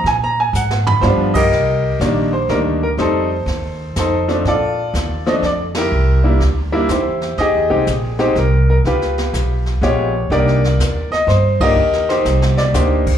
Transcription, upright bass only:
X:1
M:3/4
L:1/8
Q:"Swing" 1/4=123
K:Gphr
V:1 name="Upright bass" clef=bass
B,,2 A,,2 G,,2 | [K:Cm] C,,2 B,,,2 D,,2 | F,,2 E,,2 F,,2 | B,,2 E,,2 F,,2 |
C,,2 D,,2 =E,,2 | (3F,, E,, C,, B,,,2 C,,2 | _D,,2 _C,,2 B,,,2 | C,,2 E,, z G,,2 |
E,,2 C,,2 D,, z |]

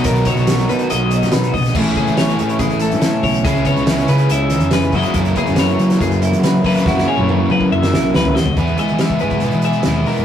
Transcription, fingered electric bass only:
X:1
M:4/4
L:1/16
Q:1/4=141
K:F#mix
V:1 name="Fingered electric bass" clef=bass
B,,,2 z B,,,3 B,,2 B,,,3 B,,3 A,,,2 | =A,,,2 z A,,,3 =A,,2 A,,,3 A,,3 B,,,2 | C,,2 z C,,3 C,2 C,,3 ^E,,3 F,, z | F,,2 z F,,3 F,2 F,,3 F,3 F,2 |
F,,2 z F,,3 F,2 F,,2 B,,,2 C,,2 D,,2 | E,,2 z E,3 G,,3 E,2 z D,,2 z G,, |]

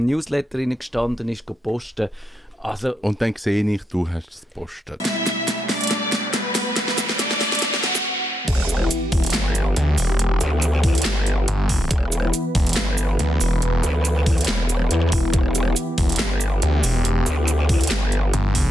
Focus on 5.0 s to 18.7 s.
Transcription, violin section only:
X:1
M:4/4
L:1/8
Q:"Swing 16ths" 1/4=140
K:Em
V:1 name="Violin section"
[Ee]3 [Dd]3 [B,B]2- | [B,B]2 [Dd]3 [Ff] z2 | z8 | z8 |
z8 | z8 | z8 | z8 |]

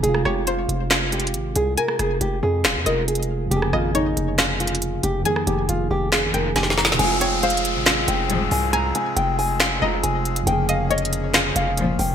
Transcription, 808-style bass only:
X:1
M:4/4
L:1/16
Q:1/4=138
K:Fm
V:1 name="808-style bass" clef=bass
F,,,2 F,,,4 F,,,6 A,,,2 C,,2 | z2 F,,,2 F,,,2 F,,2 E,,, F,, F,,,6 | F,,,2 A,,,4 F,,,8 F,,,2 | z2 F,,,2 F,,,2 F,,,3 A,,, F,,,2 F,,,3 E,,, |
F,,,6- F,,, A,,,3 F,,,4 C,,2- | C,,2 z2 F,,,6 F,,,2 F,,,4 | F,,,8- F,,,2 F,,,4 F,,,2 |]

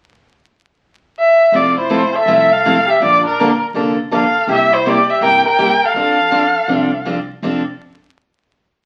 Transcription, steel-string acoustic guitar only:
X:1
M:4/4
L:1/16
Q:"Swing" 1/4=163
K:F
V:1 name="Steel-string acoustic guitar"
z16 | [F,A,CEA]2 z2 [F,A,CEA] z3 [F,A,CEA]2 z2 [F,A,CEA] z3 | [D,F,B,DA]2 z2 [D,F,B,DA] z3 [D,F,B,DA]2 z2 [D,F,B,DA] z3 | [C,G,B,EG]2 z2 [C,G,B,EG] z3 [C,G,B,EG]2 z2 [C,G,B,EG] z3 |
[F,CDA]2 z2 [F,CDA] z3 [F,CDA]2 z2 [F,CDA] z3 | [F,CDA]2 z12 z2 |]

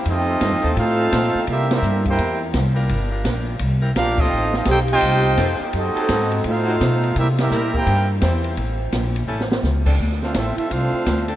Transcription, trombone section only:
X:1
M:4/4
L:1/8
Q:"Swing" 1/4=169
K:Flyd
V:1 name="Trombone section"
[A,C_E]4 [A,CF]4 | [G,_B,E] [G,B,E]2 [B,EG]2 z3 | z6 F [A,C_E]- | [A,C_E] [A,CE] G [CEG]4 z |
[C^DA]4 [A,DF]4 | [G,_B,E] [G,B,E]2 [B,EG]2 z3 | z8 | z [A,CF] E E [A,CF]3 z |]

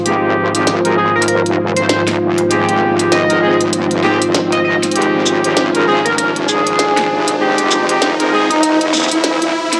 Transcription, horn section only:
X:1
M:4/4
L:1/16
Q:"Swing 16ths" 1/4=98
K:Fm
V:1 name="Horn section"
[A,CEG]3 [A,CEG] z [A,CEB] [A,CEA] z8 z | [A,CEG]3 [A,CEG] z [A,CEB] [A,CEA] z3 [A,CEG] z4 z | [A,CEG]3 [A,CEG] z [A,CEB] [A,CEA] z8 z | [A,CEG]3 [A,CEG] z [A,CEB] [A,CEA] z8 z |]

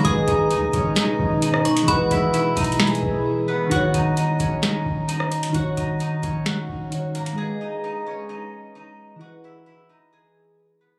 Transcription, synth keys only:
X:1
M:4/4
L:1/8
Q:1/4=131
K:Ebphr
V:1 name="Synth keys"
[A,Ace]8 | [=E,=E^G=B]8 | [E,EGd]8 | [E,EGd]6 [E,EGd]2 |
[A,Ace]8 | [=E,=E^G=B]8 |]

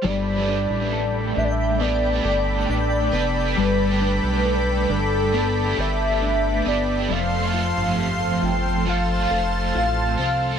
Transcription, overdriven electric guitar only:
X:1
M:4/4
L:1/8
Q:1/4=68
K:Gmix
V:1 name="Overdriven electric guitar"
[G,A,DGB]4 [A,DGB]3 [DGB] | [G,A,DGB]4 [A,DGB]3 [DGB] | [F,A,CFA]4 [A,CFA]3 [CFA] |]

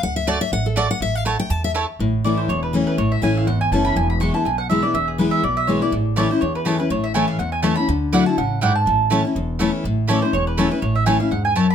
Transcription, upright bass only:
X:1
M:4/4
L:1/8
Q:"Swing" 1/4=245
K:A
V:1 name="Upright bass" clef=bass
D,,4 A,,,4 | A,,,4 E,,4 | A,,,4 E,,,4 | A,,,2 A,,,2 G,,,2 F,,,2 |
E,,,4 B,,,4 | E,,,4 B,,,4 | A,,,4 E,,4 | A,,,4 E,,4 |
D,,4 A,,,4 | A,,,4 E,,,4 | A,,,4 E,,,4 | A,,,4 E,,,4 |]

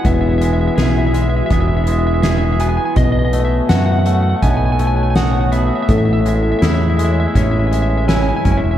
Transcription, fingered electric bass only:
X:1
M:4/4
L:1/16
Q:1/4=82
K:E
V:1 name="Fingered electric bass" clef=bass
E,,,4 B,,,4 E,,,8 | B,,,4 F,,4 B,,,8 | A,,,4 E,,4 A,,,6 F,,, E,,, |]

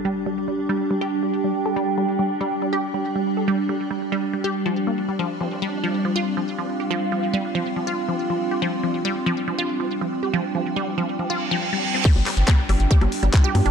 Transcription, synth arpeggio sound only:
X:1
M:4/4
L:1/16
Q:1/4=140
K:Fmix
V:1 name="Synth arpeggio sound" clef=bass
G, z G, z G, z G, z G, G z G, z G, z A | G, z G, z G, z G, z G, G z G, z G, z A | G, z G, z G, z G, z G, G z F, z B, z G, | F, z F, z G, z F, z F, F z F, z F, z G |
F, z F, z G, z F, z F, F z F, z F, z G | F, z F, z G, z F, z F, F z F, z F, z G | F, z F, z G, z F, z F, F z F, z G, z C | G, z G, z G, z G, z G G, z G, z G z D |]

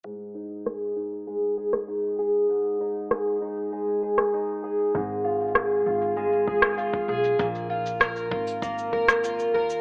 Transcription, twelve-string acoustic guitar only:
X:1
M:4/4
L:1/8
Q:1/4=98
K:A#phr
V:1 name="Twelve-string acoustic guitar"
G,, D G D G, G D G | G,, D G D G, G D G | G,, E G E G, G E G | A,, E A E A, A E A |]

